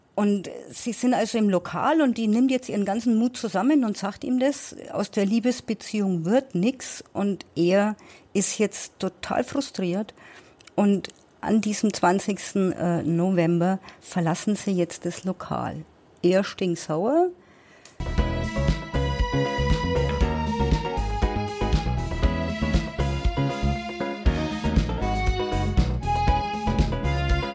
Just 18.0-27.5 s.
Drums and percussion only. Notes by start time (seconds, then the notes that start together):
18.18 kick, closed hi-hat, muted conga, low conga
18.42 open hi-hat, muted conga, high conga
18.56 high conga
18.68 kick, snare, closed hi-hat
18.93 open hi-hat, muted conga, low conga
19.19 kick, closed hi-hat, muted conga
19.45 open hi-hat, muted conga
19.58 high conga
19.70 kick, snare, closed hi-hat
19.96 open hi-hat, low conga
20.21 kick, closed hi-hat, muted conga, low conga
20.47 open hi-hat, muted conga, high conga
20.60 high conga
20.71 kick, snare, closed hi-hat, muted conga
20.97 open hi-hat, muted conga, low conga
21.22 kick, closed hi-hat
21.48 open hi-hat, muted conga
21.61 high conga
21.73 kick, snare, closed hi-hat, muted conga
21.98 open hi-hat, low conga
22.23 kick, closed hi-hat, muted conga, low conga
22.49 open hi-hat, high conga
22.62 high conga
22.74 kick, snare, closed hi-hat, muted conga
22.99 open hi-hat, muted conga, low conga
23.24 kick, closed hi-hat
23.50 open hi-hat, muted conga
23.63 high conga
24.26 kick, crash, muted conga, low conga
24.51 open hi-hat, high conga
24.64 closed hi-hat, high conga
24.76 kick, snare, closed hi-hat, muted conga
25.01 open hi-hat, muted conga, low conga
25.15 closed hi-hat
25.26 kick, closed hi-hat, muted conga
25.52 open hi-hat, muted conga
25.65 closed hi-hat, high conga
25.77 kick, snare, closed hi-hat
26.03 open hi-hat, muted conga, low conga
26.16 closed hi-hat
26.28 kick, closed hi-hat, low conga
26.53 open hi-hat, high conga
26.66 snare, closed hi-hat, high conga
26.78 kick, snare, closed hi-hat, muted conga
27.03 open hi-hat, low conga
27.18 closed hi-hat
27.28 kick, closed hi-hat, muted conga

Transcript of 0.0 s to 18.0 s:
Und sie sind also im Lokal und die nimmt jetzt ihren ganzen Mut zusammen und sagt ihm das, aus der Liebesbeziehung wird nix und er ist jetzt total frustriert und an diesem 20. Äh, November verlassen sie jetzt das Lokal. Er stinksauer,